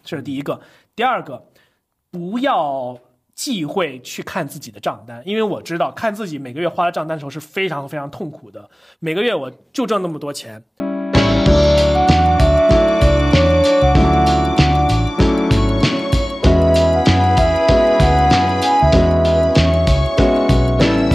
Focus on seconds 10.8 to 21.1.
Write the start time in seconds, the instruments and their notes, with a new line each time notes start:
Already playing: grand piano G3 C#4 E4
11.13 fingered electric bass A1, grand piano G3 C#4 E4, horn section A3 C#4 E4, string section C#5 C#6, kick, snare, crash
11.45 fingered electric bass D2, horn section F#3 D4 F#4, grand piano F#3 A3 D4 E4, string section D4 D6, vibraphone D5, kick, crash, muted triangle
11.64 muted triangle
11.78 closed hi-hat, triangle
11.95 vibraphone F#5, muted triangle
12.08 fingered electric bass E2, snare, closed hi-hat, muted triangle
12.26 muted triangle
12.39 fingered electric bass D2, vibraphone E5, kick, closed hi-hat, triangle
12.58 muted triangle
12.69 grand piano F#3 A3 D4 E4, kick, closed hi-hat, muted triangle
12.88 muted triangle
13.01 fingered electric bass C#2, vibraphone D5, kick, closed hi-hat, triangle
13.20 muted triangle
13.31 fingered electric bass E2, vibraphone C#5, snare, closed hi-hat, muted triangle
13.51 muted triangle
13.64 closed hi-hat, triangle
13.82 fingered electric bass C#2, vibraphone F#5, muted triangle
13.94 fingered electric bass D2, grand piano F3 A3 C#4 E4, kick, closed hi-hat, muted triangle
14.01 grand piano F#3
14.13 muted triangle
14.26 closed hi-hat, triangle
14.45 muted triangle
14.57 fingered electric bass D2, snare, closed hi-hat, muted triangle
14.75 muted triangle
14.89 fingered electric bass A1, closed hi-hat, triangle
15.07 muted triangle
15.18 grand piano F#3 A3 C#4 E4, kick, closed hi-hat, muted triangle
15.38 muted triangle
15.50 fingered electric bass G#1, string section C#5 C#6, kick, snare, closed hi-hat, triangle
15.69 muted triangle
15.80 snare, closed hi-hat, muted triangle
15.99 muted triangle
16.12 kick, closed hi-hat, triangle
16.30 muted triangle
16.43 fingered electric bass E2, grand piano G#3 B3 C#4 F#4, horn section C#4 E4 G#4, string section B4 B5, vibraphone E5, kick, closed hi-hat, muted triangle
16.62 muted triangle
16.74 closed hi-hat, triangle
16.93 vibraphone F#5, muted triangle
17.05 fingered electric bass F#2, snare, closed hi-hat, muted triangle
17.24 muted triangle
17.37 fingered electric bass E2, vibraphone E5, kick, closed hi-hat, triangle
17.56 muted triangle
17.68 grand piano G#3 B3 C#4 F#4, kick, closed hi-hat, muted triangle
17.87 muted triangle
18.00 fingered electric bass D2, vibraphone F#5, kick, snare, closed hi-hat, triangle
18.19 muted triangle
18.30 fingered electric bass F#2, snare, closed hi-hat, muted triangle
18.49 muted triangle
18.62 vibraphone G#5, closed hi-hat, triangle
18.80 fingered electric bass D2, vibraphone E5, muted triangle
18.92 fingered electric bass E2, grand piano G#3 B3 C#4 F#4, kick, closed hi-hat, muted triangle
19.11 muted triangle
19.25 closed hi-hat, triangle
19.43 muted triangle
19.55 fingered electric bass E2, string section C#5 C#6, snare, closed hi-hat, muted triangle
19.74 muted triangle
19.87 fingered electric bass C#2, kick, closed hi-hat, triangle
20.06 muted triangle
20.17 grand piano G#3 B3 C#4 F#4, kick, closed hi-hat, muted triangle
20.36 muted triangle
20.49 fingered electric bass B1, kick, closed hi-hat, triangle
20.68 muted triangle
20.79 fingered electric bass A1, grand piano G3 B3 C#4 E4, horn section C#4 E4 A4, string section E5 E6, snare, closed hi-hat, muted triangle
20.98 muted triangle
21.11 kick